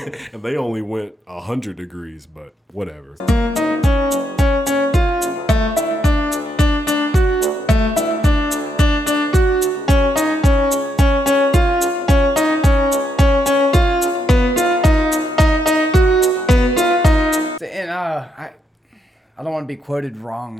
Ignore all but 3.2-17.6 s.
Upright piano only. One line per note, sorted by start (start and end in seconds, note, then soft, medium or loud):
3.28 3.44 A#3 medium
3.56 3.72 D#4 medium
3.84 4.14 C#4 medium
4.39 4.54 C#4 medium
4.66 4.82 C#4 medium
4.94 5.24 F4 medium
5.49 5.64 A3 medium
5.77 5.92 E4 medium
6.04 6.35 D4 medium
6.59 6.74 D4 medium
6.87 7.02 D4 medium
7.14 7.45 F#4 medium
7.69 7.84 A3 medium
7.96 8.12 E4 medium
8.24 8.55 D4 medium
8.79 8.94 D4 medium
9.06 9.22 D4 medium
9.33 9.64 F#4 medium
9.88 10.04 C#4 medium
10.16 10.31 D#4 medium
10.43 10.74 C#4 medium
10.99 11.14 C#4 medium
11.26 11.41 C#4 medium
11.54 11.85 F4 medium
12.08 12.24 C#4 medium
12.36 12.52 D#4 medium
12.64 12.94 C#4 medium
13.19 13.34 C#4 medium
13.46 13.62 C#4 medium
13.73 14.04 F4 medium
14.29 14.44 B3 medium
14.56 14.72 F4 medium
14.84 15.15 D#4 medium
15.38 15.54 D#4 loud
15.66 15.81 D#4 medium
15.94 16.25 F#4 medium
16.49 16.64 B3 loud
16.76 16.92 F4 medium
17.05 17.35 D#4 medium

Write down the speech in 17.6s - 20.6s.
And uh, I, I don't want to be quoted wrong.